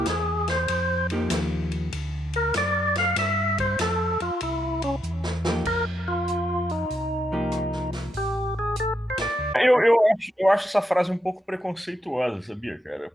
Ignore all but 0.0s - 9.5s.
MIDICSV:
0, 0, Header, 1, 5, 480
1, 0, Start_track
1, 0, Tempo, 621118
1, 531, Time_signature, 4, 2, 24, 8
1, 7374, End_track
2, 0, Start_track
2, 0, Title_t, "Tonewheel organ"
2, 0, Program_c, 0, 16
2, 75, Note_on_c, 0, 68, 84
2, 376, Note_off_c, 0, 68, 0
2, 384, Note_on_c, 0, 72, 84
2, 827, Note_off_c, 0, 72, 0
2, 1823, Note_on_c, 0, 70, 97
2, 1970, Note_off_c, 0, 70, 0
2, 1989, Note_on_c, 0, 74, 91
2, 2291, Note_off_c, 0, 74, 0
2, 2304, Note_on_c, 0, 77, 105
2, 2450, Note_off_c, 0, 77, 0
2, 2463, Note_on_c, 0, 76, 93
2, 2768, Note_off_c, 0, 76, 0
2, 2782, Note_on_c, 0, 72, 86
2, 2929, Note_off_c, 0, 72, 0
2, 2946, Note_on_c, 0, 69, 85
2, 3249, Note_off_c, 0, 69, 0
2, 3261, Note_on_c, 0, 65, 90
2, 3408, Note_off_c, 0, 65, 0
2, 3422, Note_on_c, 0, 64, 75
2, 3727, Note_off_c, 0, 64, 0
2, 3740, Note_on_c, 0, 61, 101
2, 3831, Note_off_c, 0, 61, 0
2, 4380, Note_on_c, 0, 70, 97
2, 4522, Note_off_c, 0, 70, 0
2, 4697, Note_on_c, 0, 65, 92
2, 5187, Note_off_c, 0, 65, 0
2, 5188, Note_on_c, 0, 63, 71
2, 6109, Note_off_c, 0, 63, 0
2, 6315, Note_on_c, 0, 67, 80
2, 6603, Note_off_c, 0, 67, 0
2, 6636, Note_on_c, 0, 68, 80
2, 6771, Note_off_c, 0, 68, 0
2, 6800, Note_on_c, 0, 69, 84
2, 6905, Note_off_c, 0, 69, 0
2, 7033, Note_on_c, 0, 72, 61
2, 7099, Note_off_c, 0, 72, 0
2, 7122, Note_on_c, 0, 74, 76
2, 7374, Note_off_c, 0, 74, 0
2, 7374, End_track
3, 0, Start_track
3, 0, Title_t, "Hollow-body jazz guitar"
3, 0, Program_c, 1, 26
3, 861, Note_on_c, 1, 53, 68
3, 863, Note_on_c, 1, 58, 65
3, 866, Note_on_c, 1, 63, 72
3, 872, Note_on_c, 1, 67, 75
3, 1461, Note_off_c, 1, 53, 0
3, 1463, Note_off_c, 1, 58, 0
3, 1464, Note_off_c, 1, 63, 0
3, 1467, Note_off_c, 1, 67, 0
3, 4219, Note_on_c, 1, 53, 72
3, 4220, Note_on_c, 1, 58, 70
3, 4226, Note_on_c, 1, 63, 72
3, 4226, Note_on_c, 1, 67, 78
3, 4356, Note_off_c, 1, 53, 0
3, 4356, Note_off_c, 1, 58, 0
3, 4359, Note_off_c, 1, 63, 0
3, 4359, Note_off_c, 1, 67, 0
3, 5657, Note_on_c, 1, 53, 53
3, 5663, Note_on_c, 1, 58, 56
3, 5663, Note_on_c, 1, 63, 60
3, 5669, Note_on_c, 1, 67, 65
3, 6260, Note_off_c, 1, 53, 0
3, 6263, Note_off_c, 1, 58, 0
3, 6263, Note_off_c, 1, 63, 0
3, 6266, Note_off_c, 1, 67, 0
3, 7374, End_track
4, 0, Start_track
4, 0, Title_t, "Tonewheel organ"
4, 0, Program_c, 2, 16
4, 51, Note_on_c, 2, 40, 86
4, 516, Note_off_c, 2, 40, 0
4, 531, Note_on_c, 2, 41, 88
4, 996, Note_off_c, 2, 41, 0
4, 1007, Note_on_c, 2, 39, 89
4, 1473, Note_off_c, 2, 39, 0
4, 1488, Note_on_c, 2, 38, 80
4, 1953, Note_off_c, 2, 38, 0
4, 1969, Note_on_c, 2, 42, 88
4, 2433, Note_off_c, 2, 42, 0
4, 2443, Note_on_c, 2, 43, 92
4, 2910, Note_off_c, 2, 43, 0
4, 2929, Note_on_c, 2, 41, 90
4, 3228, Note_off_c, 2, 41, 0
4, 3250, Note_on_c, 2, 41, 44
4, 3329, Note_off_c, 2, 41, 0
4, 3408, Note_on_c, 2, 36, 76
4, 3873, Note_off_c, 2, 36, 0
4, 3887, Note_on_c, 2, 40, 90
4, 4352, Note_off_c, 2, 40, 0
4, 4370, Note_on_c, 2, 41, 82
4, 5298, Note_off_c, 2, 41, 0
4, 5330, Note_on_c, 2, 36, 72
4, 6259, Note_off_c, 2, 36, 0
4, 6289, Note_on_c, 2, 33, 79
4, 7061, Note_off_c, 2, 33, 0
4, 7093, Note_on_c, 2, 33, 41
4, 7172, Note_off_c, 2, 33, 0
4, 7252, Note_on_c, 2, 38, 67
4, 7374, Note_off_c, 2, 38, 0
4, 7374, End_track
5, 0, Start_track
5, 0, Title_t, "Drums"
5, 44, Note_on_c, 9, 44, 56
5, 44, Note_on_c, 9, 51, 64
5, 46, Note_on_c, 9, 38, 74
5, 121, Note_off_c, 9, 44, 0
5, 121, Note_off_c, 9, 51, 0
5, 123, Note_off_c, 9, 38, 0
5, 368, Note_on_c, 9, 51, 53
5, 370, Note_on_c, 9, 38, 61
5, 445, Note_off_c, 9, 51, 0
5, 448, Note_off_c, 9, 38, 0
5, 527, Note_on_c, 9, 51, 73
5, 604, Note_off_c, 9, 51, 0
5, 850, Note_on_c, 9, 51, 49
5, 927, Note_off_c, 9, 51, 0
5, 1005, Note_on_c, 9, 44, 70
5, 1005, Note_on_c, 9, 51, 80
5, 1007, Note_on_c, 9, 38, 82
5, 1082, Note_off_c, 9, 44, 0
5, 1082, Note_off_c, 9, 51, 0
5, 1084, Note_off_c, 9, 38, 0
5, 1326, Note_on_c, 9, 51, 44
5, 1403, Note_off_c, 9, 51, 0
5, 1487, Note_on_c, 9, 51, 64
5, 1565, Note_off_c, 9, 51, 0
5, 1804, Note_on_c, 9, 51, 46
5, 1881, Note_off_c, 9, 51, 0
5, 1963, Note_on_c, 9, 44, 51
5, 1963, Note_on_c, 9, 51, 66
5, 1965, Note_on_c, 9, 38, 69
5, 2040, Note_off_c, 9, 44, 0
5, 2040, Note_off_c, 9, 51, 0
5, 2042, Note_off_c, 9, 38, 0
5, 2283, Note_on_c, 9, 51, 54
5, 2286, Note_on_c, 9, 38, 51
5, 2361, Note_off_c, 9, 51, 0
5, 2363, Note_off_c, 9, 38, 0
5, 2444, Note_on_c, 9, 51, 80
5, 2446, Note_on_c, 9, 38, 42
5, 2521, Note_off_c, 9, 51, 0
5, 2524, Note_off_c, 9, 38, 0
5, 2769, Note_on_c, 9, 51, 49
5, 2770, Note_on_c, 9, 36, 65
5, 2846, Note_off_c, 9, 51, 0
5, 2847, Note_off_c, 9, 36, 0
5, 2928, Note_on_c, 9, 44, 68
5, 2928, Note_on_c, 9, 51, 77
5, 2930, Note_on_c, 9, 38, 77
5, 3005, Note_off_c, 9, 44, 0
5, 3005, Note_off_c, 9, 51, 0
5, 3007, Note_off_c, 9, 38, 0
5, 3248, Note_on_c, 9, 51, 45
5, 3325, Note_off_c, 9, 51, 0
5, 3405, Note_on_c, 9, 51, 65
5, 3482, Note_off_c, 9, 51, 0
5, 3726, Note_on_c, 9, 51, 52
5, 3803, Note_off_c, 9, 51, 0
5, 3889, Note_on_c, 9, 44, 48
5, 3966, Note_off_c, 9, 44, 0
5, 4048, Note_on_c, 9, 38, 66
5, 4125, Note_off_c, 9, 38, 0
5, 4209, Note_on_c, 9, 38, 96
5, 4286, Note_off_c, 9, 38, 0
5, 4369, Note_on_c, 9, 36, 69
5, 4369, Note_on_c, 9, 49, 67
5, 4447, Note_off_c, 9, 36, 0
5, 4447, Note_off_c, 9, 49, 0
5, 4851, Note_on_c, 9, 42, 53
5, 4929, Note_off_c, 9, 42, 0
5, 5174, Note_on_c, 9, 46, 35
5, 5251, Note_off_c, 9, 46, 0
5, 5335, Note_on_c, 9, 46, 38
5, 5413, Note_off_c, 9, 46, 0
5, 5809, Note_on_c, 9, 42, 42
5, 5811, Note_on_c, 9, 37, 54
5, 5886, Note_off_c, 9, 42, 0
5, 5888, Note_off_c, 9, 37, 0
5, 5970, Note_on_c, 9, 38, 25
5, 6048, Note_off_c, 9, 38, 0
5, 6127, Note_on_c, 9, 46, 36
5, 6129, Note_on_c, 9, 38, 39
5, 6204, Note_off_c, 9, 46, 0
5, 6206, Note_off_c, 9, 38, 0
5, 6290, Note_on_c, 9, 46, 45
5, 6367, Note_off_c, 9, 46, 0
5, 6769, Note_on_c, 9, 42, 51
5, 6846, Note_off_c, 9, 42, 0
5, 7093, Note_on_c, 9, 51, 61
5, 7095, Note_on_c, 9, 38, 74
5, 7170, Note_off_c, 9, 51, 0
5, 7172, Note_off_c, 9, 38, 0
5, 7374, End_track
0, 0, End_of_file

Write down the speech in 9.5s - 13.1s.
Eu, eu, acho, eu acho essa frase um pouco preconceituosa, sabia, cara?